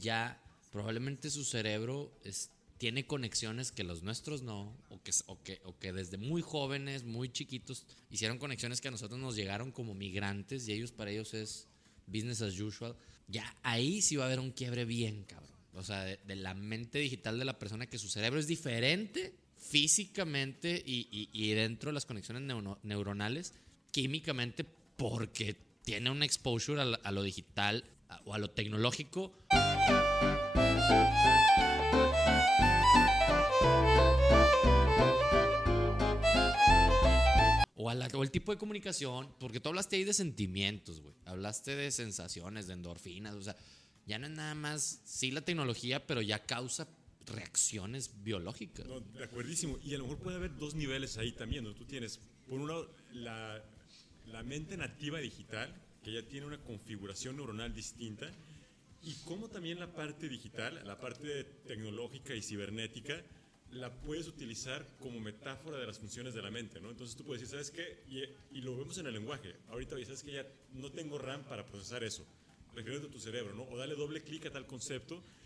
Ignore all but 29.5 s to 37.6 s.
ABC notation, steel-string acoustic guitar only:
X:1
M:3/4
L:1/16
Q:"Swing" 1/4=176
K:C
V:1 name="Steel-string acoustic guitar"
[D,G,B,DG]2 z2 [D,G,B,DG] z3 [D,G,B,DG] z3 | [E,G,CEA]2 z2 [E,G,CEA] z3 [E,G,CEA] z3 | [D,A,C^FA]2 z2 [D,A,CFA] z3 [D,A,CFA] z3 | [D,F,B,DG]2 z2 [D,F,B,DG] z3 [D,F,B,DG] z3 |
[C,E,A,EA]2 z2 [C,E,A,EA] z3 [C,E,A,EA] z3 | [C,G,B,EG]2 z2 [C,G,B,EG] z3 [C,G,B,EG] z3 | [_A,CF_A]2 z2 [A,CFA] z3 [A,CFA] z3 | [F,CEA]2 z2 [F,CEA] z3 [F,CEA] z3 |]